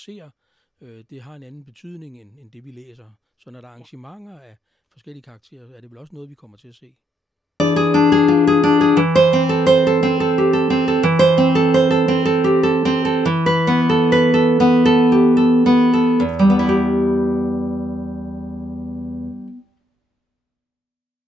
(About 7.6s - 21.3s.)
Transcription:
Already playing: E3 D4 G#4
7.60 D5
7.76 G#4
7.94 D4
8.12 G#4
8.28 F4
8.47 G#4
8.63 D4
8.81 G#4
8.97 E3
9.15 C5
9.33 C4
9.49 A4
9.67 C5
9.87 A4
10.03 C4
10.20 A4
10.38 G4
10.53 A4
10.70 C4
10.88 A4
11.03 E3
11.19 C5
11.38 C4
11.55 A4
11.74 C5
11.91 A4
12.08 C4
12.26 A4
12.44 G4
12.63 A4
12.85 C4
13.05 A4
13.25 E3
13.46 B4
13.67 B3
13.90 A4
14.12 B4
14.34 A4
14.60 B3
14.86 A4
15.12 G4
15.37 A4
15.66 B3
15.93 A4
16.20 E2
16.39 G3
16.50 B3
16.59 E4
16.69 G4

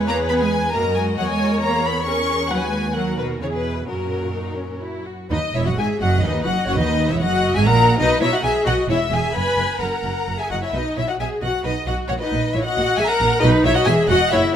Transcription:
Already playing: E2 G#4 B4 C#5
0.08 A#3 A#5
0.29 B3 B4 B5
0.40 G#3 G#5
0.73 F#2 A#3 F#4 A#4 D#5 A#5
0.96 G#3 G#5
1.18 E2 F#3 A#4 C#5 F#5
1.29 G#3 G#5
1.62 A#3 C#5 A#5
1.85 B3 B5
2.07 C#4 G#4 A#4 C#5 C#6
2.51 D#2 F#3 F#4 B4 F#5
2.63 G#3 G#5
2.95 F#3 F#4 A#4 F#5
3.18 B2 B4
3.41 E2 C#3 E4 G#4 C#5
3.53 B2 B4
3.87 F#2 A#2 C#4 F#4 A#4
4.33 D#4
4.58 C#4
4.82 E4
5.07 F#4
5.30 D#2 D#4 B4 D#5
5.53 E1 E2 E4 C#5 E5
5.66 F#2 F#4 D#5 F#5
5.77 G#1 G#2 G#4 E5 G#5
5.99 F#1 F#2 F#4 D#5 F#5
6.22 D#2 D#4 B4 D#5
6.44 F#1 F#2 F#4 D#5 F#5
6.67 F#1 F#2 F#4 C#5 F#5
6.78 D#2 D#4 B4 D#5
7.11 E1 E2 E4 C#5 E5
7.22 F#1 F#2 F#4 D#5 F#5
7.55 G#1 G#2 G#4 E5 G#5
7.66 A#1 A#2 A#4 F#5 A#5
7.99 B1 B2 D#4 B4 D#5
8.21 B1 B2 E4 C#5 E5
8.33 F#4 D#5 F#5
8.43 B1 B2 G#4 E5 G#5
8.66 B1 B2 F#4 D#5 F#5
8.88 E1 E2 E4 C#5 E5
9.10 E1 E2 G#4 E5 G#5
9.34 F#1 F#2 B4 G#5 B5
9.57 F#1 F#2
9.80 F#1 F#2 A#4 F#5 A#5
10.03 F#1 F#2
10.26 F#1 F#2
10.39 G#4 E5 G#5
10.50 F#1 F#2 F#4 D#5 F#5
10.62 E4 C#5 E5
10.72 B1 B2 D#4 B4 D#5
10.96 B1 B2 E4 C#5 E5
11.07 F#4 D#5 F#5
11.19 B1 B2 G#4 E5 G#5
11.42 B1 B2 F#4 D#5 F#5
11.64 B1 B2 D#4 B4 D#5
11.86 B1 B2 F#4 D#5 F#5
12.08 A#1 A#2 F#4 C#5 F#5
12.21 D#4 B4 D#5
12.32 A#1 A#2
12.53 A#1 A#2 E4 C#5 E5
12.64 F#4 D#5 F#5
12.76 A#1 A#2
12.98 A#1 A#2 G#4 E5 G#5
13.08 A#4 F#5 A#5
13.20 A#1 A#2
13.41 B1 B2 D#4 B4 D#5
13.64 B1 B2 E4 C#5 E5
13.75 F#4 D#5 F#5
13.85 E1 E2 G#4 E5 G#5
14.08 E1 E2 F#4 D#5 F#5
14.31 F#1 F#2 E4 C#5 E5

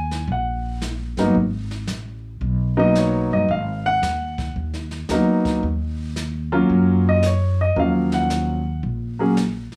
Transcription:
Already playing: D#2 G#5
0.11 snare
0.27 A#1, brush sweep, kick
0.32 F#5
0.82 snare, hi-hat pedal
1.17 G1 F#3 A#3 B3 D#4, snare
1.34 G#1, brush sweep, kick
1.71 snare
1.87 A1, snare, hi-hat pedal
2.41 B1, brush sweep, kick
2.77 F#3 A#3 B3 D#4 D#5
2.95 C#5, snare, hi-hat pedal
3.31 G1 D#5
3.48 G#1 F5, brush sweep, kick
3.86 F#5
4.02 D#2, snare, hi-hat pedal
4.38 kick, snare
4.56 D#2, brush sweep, kick
4.74 snare
4.91 snare
5.09 D2 F#3 A#3 B3 D#4, snare, hi-hat pedal
5.45 kick, snare
5.63 D#2, brush sweep, kick
6.16 snare, hi-hat pedal
6.52 F#3 A#3 C#4 F4
6.69 F#2, brush sweep, kick
7.09 D#5
7.22 C#5, snare, hi-hat pedal
7.61 D#5
7.76 D#2 F3 F#3 A#3 C#4 F5, brush sweep, kick
8.12 F#5, snare
8.30 snare, hi-hat pedal
8.83 A#1, brush sweep, kick
9.19 F#3 A#3 C#4 G#4
9.37 snare, hi-hat pedal
9.72 muted upright bass stroke, snare

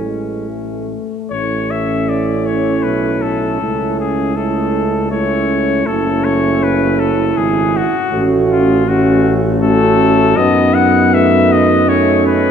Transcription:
Already playing: A1 E3 C#4 A4
0.06 G#3
0.48 A3
1.31 A1 A3 C#4 E4 C#5
1.71 E5
2.09 D5
2.46 C#5
2.83 B1 B4
3.22 A4
3.60 C#2 A3 C#4 E4
4.00 G#4
4.36 A3 C#4 E4 A4
5.11 A3 C#4 E4 C#5
5.85 F#1 A3 C#4 E4 A4
6.25 C#5
6.63 B4
6.99 A4
7.37 G#1 G#4
7.77 F#4
8.12 A1 A3 C#4 F#4
8.51 F4
8.87 A3 C#4 F#4
9.62 A3 C#4 F#4 A4
10.37 F#2 B3 D#4 D#5
10.74 F#5
11.14 A3 E5
11.52 D#5
11.88 A3 C#4 C#5
12.27 B4

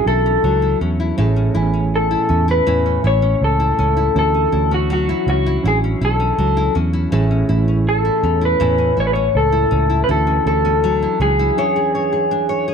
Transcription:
Already playing: E3 F#3 C#4 D4 E4 F#4 G#4
0.06 B1 E4 A4
0.26 C#4
0.44 C#2 F#3
0.62 E4
0.81 E2 C#4
1.00 E4
1.17 A1 A2 E3 A3 C#4 E4 G#4
1.36 C#4
1.54 A1 E3 A3 B3 E4 G#5
1.63 C#4
1.73 C#4
1.96 A4
2.11 E4
2.29 E2 C#4
2.48 E4 B4
2.66 E2 A2 E3 A3 C#4 E4 G#5
2.86 C#4
3.04 A1 E4 C#5
3.22 C#4
3.42 C#2 A4
3.60 E4
3.79 C#2 C#4
3.97 E4
4.14 D2 E3 C#4 D4 E4 F#4
4.19 A4
4.35 C#4
4.51 D2 E3 C#4 D4 E4 F#4
4.71 C#4 F#4
4.90 F#3 F#4
5.09 E4
5.27 C#2 C#4 F#4
5.46 E4
5.62 A1 E3 C#4 D4 E4 F#4
5.68 G#4
5.84 C#4
6.01 B1 E4 A4
6.20 C#4
6.38 C#2 F#3
6.57 E4
6.75 E2 C#4
6.93 E4
7.11 A1 A2 E3 A3 C#4 E4 G#4
7.31 C#4
7.48 A1 E3 A3 C#4 E4
7.68 C#4
7.89 A4
8.05 E4
8.24 E2 C#4
8.41 E4 B4
8.60 E2 A2 E3 A3 C#4 E4 G#5
8.78 C#4
8.97 A1 E4 C#5
9.07 B4
9.13 C#4 C#5
9.35 C#2 A4
9.52 E4
9.71 C#2 C#4
9.90 E4
10.04 E3 B4
10.08 D2 C#4 D4 E4 F#4 A4
10.27 C#4
10.44 D2 E3 C#4 D4 E4 F#4 A4
10.65 C#4
10.84 F#3
11.02 E4
11.20 C#2 C#4 G#4
11.39 E4
11.55 E2 E3 F#3 C#4 D4 G#4 C#5
11.76 G#4
11.95 C#5
12.13 G#4
12.31 D4
12.49 C#5
12.68 G#4

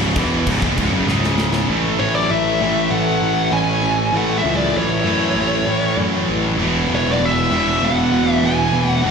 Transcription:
Already playing: C#1 C#2 G#2 C#3
0.16 E1 E2 B2 E3, kick, crash
0.47 C#1 C#2 G#2, kick, crash
0.61 F#1 F#2 C#3, kick
0.77 C#1 C#2 G#2, kick, crash
0.92 F#1 F#2 C#3
1.07 C#1 C#2 G#2 C#3, snare
1.24 snare
1.38 snare
1.53 snare
1.68 A1 A2 E3 A3
2.00 A1 E3 C#5
2.15 F#3 D5
2.30 A1 A3 E5
2.61 A1 A2 E3 A3
2.91 A1 A3 F#5
3.22 A1
3.52 A1 C#4 G#5
3.83 A1
4.12 A1 A2 E3 A3
4.17 A3 F#5
4.37 G#3 E5
4.44 C#2
4.55 F#3 D5
4.75 A1 E3 C#5
5.04 F#2 E3 A3
5.08 A2
5.34 A1
5.67 A2
5.97 F#2
6.29 A1
6.57 E1 E2 B2 E3
6.89 E1
6.95 E3 C#5
7.08 F#3 D5
7.20 E1 G#3
7.25 E5
7.49 E1 E2 B2 E3
7.82 E1 B3 F#5
8.12 E1
8.26 A3
8.32 E5
8.42 E1 B3
8.46 G#5
8.73 E1
8.87 A3 F#5
9.03 E1 E2 B2 B3 F#5
9.07 E3

